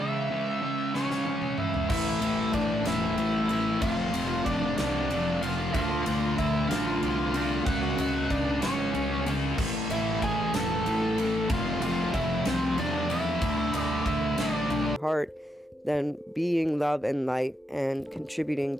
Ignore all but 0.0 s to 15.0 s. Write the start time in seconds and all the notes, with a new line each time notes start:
Already playing: C#3 E3
0.00 C#3 G#3 C#4 E5
0.30 C#3 E3 G#3 C#4
0.62 C#3 E3 G#3 C#4
0.94 C#3 E3 G#3 C#4 C#5, snare
1.11 snare
1.25 C#3 E3 G#3 C#4, high tom
1.42 mid tom
1.58 C#3 E3 E4 E5, mid tom
1.74 floor tom
1.90 A1 A2 E3 A3 E4 E5, kick, crash
2.21 A1 A2 E3 A3, ride
2.53 A1 D4 D5, kick, ride
2.85 E1 A2 E3 A3 E4 E5, snare, ride
3.17 A1 A2 E3 A3, ride
3.49 A2 E3 A3, ride
3.82 F1 F2 C3 F3 F4 E5, kick, ride
3.93 F5
4.13 F1 F2 C3 F3, ride
4.45 F1 D4 D5, kick, ride
4.77 C2 F2 C3 F3 D4 D5, snare, ride
5.10 F1 F2 C3 F3, ride
5.42 F2 C3 F3 F4 F5, ride
5.74 D2 D3 A3 D4 F4 F5, kick, ride
6.06 D2 D3 A3 D4, ride
6.38 D2 E4 E5, kick, ride
6.69 A1 D3 A3 D4 F4 F5, snare, ride
7.02 C2 D3 A3 D4, ride
7.34 D3 A3 D4, ride
7.66 C#2 C#3 G#3 C#4 F#4 F#5, kick, ride
7.98 C#2 C#3 G#3 C#4, ride
8.30 C#2 D4 D5, kick, ride
8.62 G#1 C#3 G#3 C#4 C#5, snare, ride
8.94 C#2 C#3 G#3 C#4, ride
9.26 C#3 G#3 C#4, ride
9.58 A1 A2 E3 A3, kick, crash
9.90 A1 A2 E3 A3 E4 E5, ride
10.22 A1 G#4 G#5, kick, ride
10.53 E1 A2 E3 A3 A4 A5, snare, ride
10.86 A1 A2 E3 A3, ride
11.18 A2 E3 A3, ride
11.49 F1 F2 C3 F3 F4 F5, kick, ride
11.82 F1 F2 C3 F3 F4 F5, ride
12.14 F1 E4 E5, kick, ride
12.45 C2 F2 C3 F3 C4 C5, snare, ride
12.78 E2 F2 C3 F3 D4 D5, ride
13.10 F2 C3 F3 E4 E5, ride
13.41 D2 D3 A3 D4, kick, ride
13.73 D2 D3 A3 D4, ride
13.80 D5
14.06 D2 E4 E5, kick, ride
14.38 A1 D3 A3 D4 D5, snare, ride
14.70 B1 D3 A3 D4, ride